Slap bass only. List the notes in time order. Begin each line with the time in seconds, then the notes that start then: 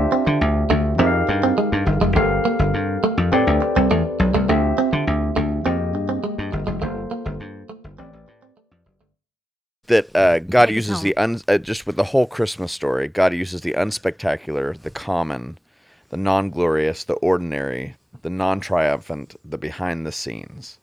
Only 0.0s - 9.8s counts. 0.27 D3
0.41 D2
0.70 D2
0.99 F2
1.28 G2
1.72 G2
1.86 G1
2.01 F1
2.16 G1
2.59 G1
2.74 G2
3.18 F2
3.32 A2
3.47 D2
3.76 C2
3.90 E2
4.19 B1
4.34 C2
4.49 D2
4.93 D3
5.07 D2
5.36 D2
5.66 F2
5.95 G2
6.38 G2
6.53 G1
6.67 F1
6.82 G1
7.26 G1
7.40 G2
7.84 G1
7.99 A1
8.13 A1
8.28 A2
8.71 F2
8.86 F#1
9.00 G1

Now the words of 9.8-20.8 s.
that uh, God Take uses the un, uh, just with the whole Christmas story. God uses the unspectacular, the common, the non-glorious, the ordinary, the non-triumphant, the behind the scenes.